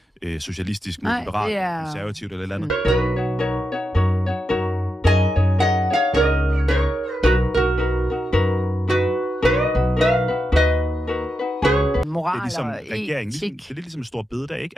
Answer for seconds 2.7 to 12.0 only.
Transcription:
Already playing: E4 F#4 A#4 B4 C#5
2.85 B1 D#4 F#4 A#4 B4 C#5
2.90 F#4
3.16 D#4 F#4 C#5
3.39 D#4 F#4 A#4 C#5
3.72 D#4 F#4 C#5
3.94 F#2 D#4 F#4 A#4 C#5
4.26 D#4 F#4 C#5
4.49 F#2 D#4 F#4 A#4 C#5
5.04 F#2 D#4 G#4 A#4 C#5 D#5 G#5
5.36 F#2 D#4 G#4 C#5
5.59 D#4 G#4 A#4 C#5 D#5 F#5
5.90 D#4 G#4 C#5 F5
5.95 C#5
6.14 C#2 D#4 G#4 A#4 C#5 D#5
6.58 C#5
6.68 D#4 G#4 A#4 C#5
7.13 B4
7.23 B1 D#4 F#4 A#4 B4
7.54 B1 D#4 F#4 A#4
7.77 D#4 F#4 A#4 B4
8.10 D#4 F#4 A#4
8.32 F#2 D#4 F#4 A#4 B4
8.88 D#4 F#4 B4
9.42 B1 D#4 F#4 A#4 B4 D#5
9.75 B1 D#4 F#4 B4
9.96 D#4 F#4 A#4 B4
10.01 B4 F5
10.28 D#4 F#4 B4
10.52 D#2 D#4 F#4 B4
10.56 B4 D#5
11.07 D#4 F#4 A#4 B4
11.39 D#4 F#4 B4
11.62 C#2 C#4 F#4 G#4 B4 C#5
11.94 C#2 C#4 F#4 B4

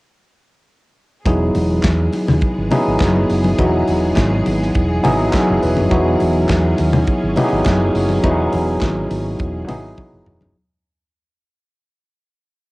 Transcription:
1.25 E1 E3 F#3 G#3 B3 D#4 E4 G#4, kick, closed hi-hat, muted conga
1.55 E1, open hi-hat, muted conga
1.83 E2, kick, snare, clap, closed hi-hat, high conga
2.12 open hi-hat, muted conga
2.28 D#2, snare, low conga
2.41 kick, closed hi-hat
2.58 G#1
2.71 F#3 B3 D#4 E4 G#4, open hi-hat, muted conga, low conga
2.87 G#1
3.00 F#1, kick, snare, clap, closed hi-hat, high conga
3.30 F#1, open hi-hat
3.44 high conga
3.58 E1 F#3 B3 D#4 E4 F#4, kick, closed hi-hat, muted conga
3.87 E1, open hi-hat, muted conga
4.16 G#1, kick, snare, clap, closed hi-hat, high conga
4.46 G#1, open hi-hat, muted conga
4.63 snare
4.75 E1, kick, closed hi-hat
5.03 G#1 F#3 B3 D#4 E4 G#4 G#5, open hi-hat, muted conga, low conga
5.33 E5, kick, snare, clap, closed hi-hat, high conga
5.50 F#1
5.63 E1 B4, open hi-hat
5.77 F#1, high conga
5.90 E1 F#3 B3 C#4 D#4 E4 F#4, kick, closed hi-hat, muted conga
6.20 E1, open hi-hat, muted conga
6.49 E2, kick, snare, clap, closed hi-hat, high conga
6.78 D#2, open hi-hat, muted conga
6.93 low conga
7.07 kick, closed hi-hat
7.23 G#1
7.36 F#3 B3 D#4 E4 G4, open hi-hat, muted conga, low conga
7.44 G#4
7.52 G#1
7.66 F#1, kick, snare, clap, closed hi-hat, high conga
7.95 F#1, open hi-hat
8.09 high conga
8.23 E1 F#3 B3 D#4 E4 F#4, kick, closed hi-hat, muted conga
8.31 G#4
8.53 E1, open hi-hat, muted conga
8.81 G#1, kick, snare, clap, closed hi-hat, high conga
9.10 G#1, open hi-hat, muted conga
9.39 E1, kick, closed hi-hat
9.67 G#1 F#3 B3 D#4 E4 G#4, open hi-hat, muted conga, low conga
9.97 kick, high tom, high conga
10.13 F#1
10.26 E1, mid tom
10.41 F#1, floor tom, high conga

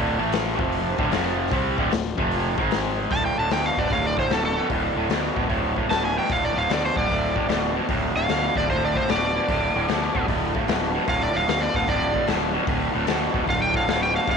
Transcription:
Already playing: D1 D2 A2 D3
0.19 A1 A2 E3 A3
0.32 snare, open hi-hat
0.59 F1 F2 C3 F3, kick
0.72 open hi-hat
0.99 D1 D2 A2 D3, kick
1.11 F1 F2 C3 F3, snare, open hi-hat
1.46 snare
1.51 C2 C3 G3 C4, kick, open hi-hat
1.78 D1 D2 A2 D3, kick
1.91 D1 D2 A2, snare, open hi-hat
2.17 F1 F2 C3 F3, kick
2.31 open hi-hat
2.57 G#1 G#2 D#3 G#3, kick
2.71 snare, open hi-hat
3.11 D1 D2 A2 A5, kick, open hi-hat
3.26 G5
3.38 D1 D2 A2 A5
3.50 D2 B2 G5, snare, open hi-hat
3.66 F5
3.77 D1 D2 B2 D5, kick
3.90 D1 D2 A2 F5, kick, open hi-hat
4.07 D5
4.17 D2 A2 C5, kick
4.30 D1 D2 B2 A4, snare, open hi-hat
4.45 A4
4.56 D2 B2
4.70 D1 D2 A2, kick, open hi-hat
4.96 D1 D2 A2
5.09 D2 B2, snare, open hi-hat
5.36 D1 D2 B2, kick
5.49 D1 D2 A2, kick, open hi-hat
5.76 D2 A2, kick
5.89 D1 D2 B2 A5, snare, open hi-hat
6.05 G#5
6.16 D2 B2 G5
6.24 snare
6.29 D1 D2 A2 F5, kick, open hi-hat
6.44 D5
6.56 D1 D2 A2 F5
6.68 D2 B2 D5, snare, open hi-hat
6.86 C5
6.95 D1 D2 B2 D5, kick
7.09 D1 D2 A2, kick, open hi-hat
7.35 D2 A2, kick
7.49 D1 D2 B2, snare, open hi-hat
7.75 D2 B2
7.88 D1 D2 A2, kick, open hi-hat
8.15 D1 D2 A2 F5
8.28 D2 B2, snare, open hi-hat
8.55 D1 D2 B2 D5, kick
8.67 D1 D2 A2 C5, kick, open hi-hat
8.85 D5
8.94 D2 A2 C5, kick
9.08 D1 D2 B2 D5, snare, open hi-hat
9.34 D2 B2
9.48 D1 D2 A2, kick, open hi-hat
9.75 D1 D2 A2
9.88 D2 B2, snare, open hi-hat
10.14 D1 D2 B2, kick
10.27 D1 D2 A2, kick, open hi-hat
10.54 D2 A2, kick
10.67 D1 D2 B2, snare, open hi-hat
10.94 D2 B2
11.07 D1 D2 A2 F5, kick, open hi-hat
11.23 D5
11.34 D1 D2 A2 F5
11.47 D2 B2 F5, snare, open hi-hat
11.61 D5
11.74 D1 D2 B2 F5, kick
11.87 D1 D2 A2 D5, kick, open hi-hat
12.14 D2 A2, kick
12.27 D1 D2 B2, snare, open hi-hat
12.53 D2 B2
12.67 D1 D2 A2, kick, open hi-hat
12.93 D1 D2 A2
13.07 D2 B2, snare, open hi-hat
13.33 D1 D2 B2, kick
13.47 D1 D2 A2 F5, kick, open hi-hat
13.62 G5
13.74 D2 A2 F5, kick
13.87 D1 D2 B2 F5, snare, open hi-hat
14.03 G5
14.13 D2 B2 F5
14.27 D1 D2 A2 F5, kick, open hi-hat

